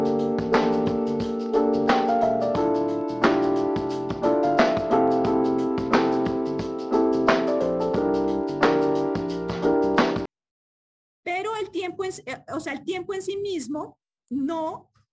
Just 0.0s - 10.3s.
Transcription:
Already playing: sub bass G1, upright piano A#3 D4 G4 A4
0.05 closed hi-hat, shaker
0.19 closed hi-hat
0.38 sub bass A1, kick, closed hi-hat, shaker
0.52 upright piano A#3 D4 G4 A4, snare, clap, shaker
0.72 closed hi-hat, shaker
0.86 kick, closed hi-hat, shaker
1.06 sub bass G1, closed hi-hat, shaker
1.20 kick, closed hi-hat, shaker
1.39 closed hi-hat, shaker
1.53 upright piano A#3 D4 G4 A4, closed hi-hat, shaker
1.73 sub bass G1, closed hi-hat, shaker
1.87 upright piano G5, snare, clap, shaker
2.08 upright piano F5, closed hi-hat, shaker
2.21 sub bass E1, upright piano E5, closed hi-hat
2.41 upright piano D5, closed hi-hat, shaker
2.54 sub bass D1, upright piano D4 E4 F4 A4, kick, closed hi-hat, shaker
2.74 closed hi-hat, shaker
2.88 closed hi-hat
3.09 sub bass E1, closed hi-hat, shaker
3.22 upright piano D4 E4 F4 G4, snare, clap, shaker
3.42 closed hi-hat, shaker
3.55 closed hi-hat, shaker
3.76 sub bass F1, kick, closed hi-hat, shaker
3.90 closed hi-hat, shaker
4.09 kick, closed hi-hat, shaker
4.22 upright piano D4 E4 F4 A4 D5, closed hi-hat, shaker
4.43 sub bass G1, upright piano F5, closed hi-hat, shaker
4.58 upright piano E5, snare, clap, shaker
4.77 kick, closed hi-hat, shaker
4.90 sub bass F1, upright piano C4 E4 G4 A4 F5, closed hi-hat
5.11 closed hi-hat, shaker
5.24 upright piano C4 E4 G4 A4, kick, closed hi-hat, shaker
5.44 closed hi-hat, shaker
5.58 closed hi-hat
5.78 sub bass F1, kick, closed hi-hat, shaker
5.91 upright piano C4 E4 G4 A4, snare, clap, shaker
6.12 closed hi-hat, shaker
6.25 kick, closed hi-hat, shaker
6.46 sub bass G1, closed hi-hat, shaker
6.59 kick, closed hi-hat, shaker
6.78 closed hi-hat, shaker
6.91 upright piano C4 E4 G4 A4, closed hi-hat, shaker
7.12 sub bass F1, closed hi-hat, shaker
7.27 upright piano E5, snare, clap, shaker
7.47 upright piano D5, closed hi-hat, shaker
7.60 sub bass A#1, upright piano C5, closed hi-hat
7.80 upright piano A4, closed hi-hat, shaker
7.93 sub bass C2, upright piano D4 D#4 G4 A#4, kick, closed hi-hat, shaker
8.01 upright piano E4
8.14 closed hi-hat, shaker
8.28 closed hi-hat
8.48 sub bass G1, closed hi-hat, shaker
8.61 upright piano D4 E4 G4 A#4, snare, clap, shaker
8.81 closed hi-hat, shaker
8.95 closed hi-hat, shaker
9.15 sub bass A#1, kick, closed hi-hat, shaker
9.29 closed hi-hat, shaker
9.48 kick, snare, closed hi-hat, shaker
9.62 upright piano D4 E4 G4 A#4, closed hi-hat, shaker
9.82 sub bass C2, closed hi-hat, shaker
9.97 snare, clap, shaker
10.16 kick, closed hi-hat, shaker

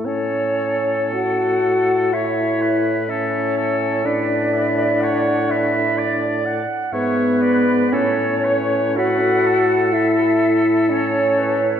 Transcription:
0.05 bassoon A2, french horn C#4, oboe A4, flute C#5
1.14 french horn F#4, flute F#5
2.13 french horn E4, oboe C#5, clarinet C#5, flute E5
2.62 oboe B4
3.09 french horn C#4, oboe A4, flute C#5, clarinet E5
3.58 oboe A4
4.05 bassoon A2, french horn D4, oboe B4, clarinet D5, flute D5
4.53 clarinet E5
5.01 oboe C#5, clarinet F#5
5.50 oboe B4, clarinet E5
5.98 clarinet D5, oboe D5
6.45 clarinet F#5
6.93 bassoon G#2, french horn B3, flute B4, oboe C#5, clarinet E5
7.42 oboe B4, clarinet D5
7.92 bassoon A2, french horn C#4, oboe A4, clarinet C#5, flute C#5
8.44 clarinet B4, oboe C#5
8.97 french horn F#4, clarinet A4, oboe B4, flute F#5
9.46 oboe A4
9.93 french horn E4, flute E5
10.90 french horn C#4, flute C#5, clarinet C#5
11.38 clarinet B4

